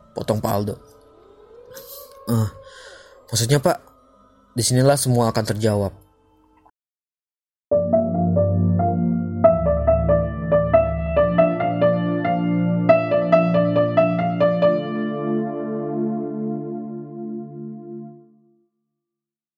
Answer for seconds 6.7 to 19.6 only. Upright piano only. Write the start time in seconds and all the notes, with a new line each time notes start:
7.71 D5
7.93 E5
8.14 F5
8.36 D5
8.79 F5
9.44 E5
9.66 D5
9.87 E5
10.09 D5
10.52 D5
10.73 E5
11.16 D5
11.38 E5
11.60 F5
11.81 D5
12.25 F5
12.89 E5
13.11 D5
13.32 E5
13.54 D5
13.76 D5
13.97 E5
14.19 F5
14.40 D5
14.62 D5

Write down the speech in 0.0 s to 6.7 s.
potong Pak Aldo. Eh, maksudnya pak, di sinilah semua akan terjawab.